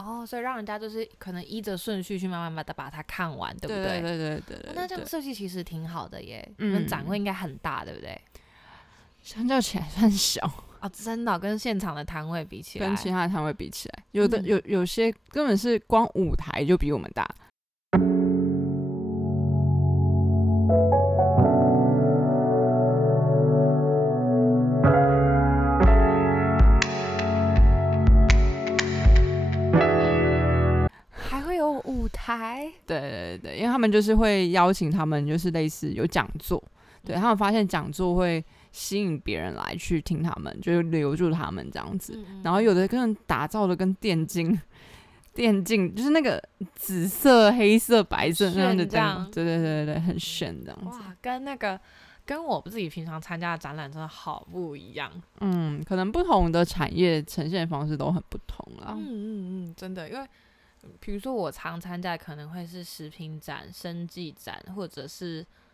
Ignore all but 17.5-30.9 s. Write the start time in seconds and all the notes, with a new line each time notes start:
17.93 F#2 C#3 F#3 A3 C#4 G#4 E5 G#5
18.00 E5
20.69 B4 E5
20.92 C#5 G#5
21.18 C#5 F#5
21.37 B2 D3 F#3 B3 C#4 A4 C#5
21.42 D4 A4 E5
24.84 C#2 C#3 C#4 G#4 B4 E5 F5 G#5
24.94 F5
25.80 F#2 F#3 A3 C#4 G#4 E5, kick
25.86 A4 E5
26.60 kick
26.82 finger snap
27.57 kick
27.80 F#4
28.07 kick
28.29 finger snap, kick
28.79 finger snap
29.05 kick
29.73 E2 B2 E3 G#3 D4 F#4 D5
29.77 F#4 G#4 E5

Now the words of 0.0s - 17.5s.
哦，所以让人家就是可能依着顺序去慢慢把它把它看完，对不对对？对对对对哦那这样设计其实挺好的耶，嗯展会应该很大，对不对？相较起来算小，哦，真的哦、跟现场的摊位比起来，跟其他的摊位比起来，有的嗯有有些根本是光舞台就比我们大。